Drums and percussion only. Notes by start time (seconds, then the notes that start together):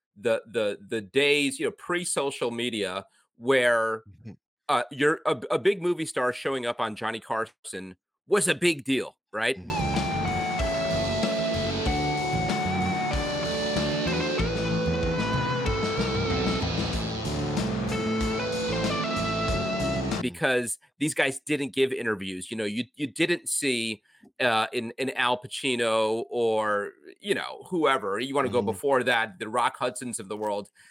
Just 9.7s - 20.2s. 9.79 high conga, low conga
9.96 snare, open hi-hat
10.27 open hi-hat, low conga
10.59 kick, open hi-hat
10.90 open hi-hat, high conga
11.23 snare, open hi-hat
11.39 high conga
11.54 open hi-hat, low conga
11.86 kick, open hi-hat
12.17 open hi-hat
12.33 high conga, low conga
12.49 snare, open hi-hat
12.81 open hi-hat, low conga
13.13 kick, open hi-hat
13.44 open hi-hat, high conga
13.76 snare, open hi-hat
13.92 high conga
14.07 open hi-hat, low conga
14.39 kick, high tom
14.56 snare
14.71 high tom
14.86 high tom, high conga, low conga
15.03 kick
15.18 snare
15.33 mid tom, high conga, low conga
15.50 mid tom
15.66 kick, mid tom
15.83 snare
15.98 snare, high conga
16.15 mid tom
16.30 floor tom
16.45 snare, high conga
16.61 floor tom, low conga
16.78 snare
16.93 kick, closed hi-hat
17.24 closed hi-hat, high conga
17.40 high conga
17.57 snare, closed hi-hat
17.88 closed hi-hat, low conga
18.20 kick, closed hi-hat, high conga
18.52 closed hi-hat
18.68 snare
18.84 snare, closed hi-hat
18.99 high conga
19.16 closed hi-hat, low conga
19.48 kick, closed hi-hat
19.79 closed hi-hat, high conga
19.96 high conga
20.11 snare, closed hi-hat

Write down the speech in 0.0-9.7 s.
the the the days you know pre-social media where Mhm. uh you're a, a big movie star showing up on johnny carson was a big deal right Mhm.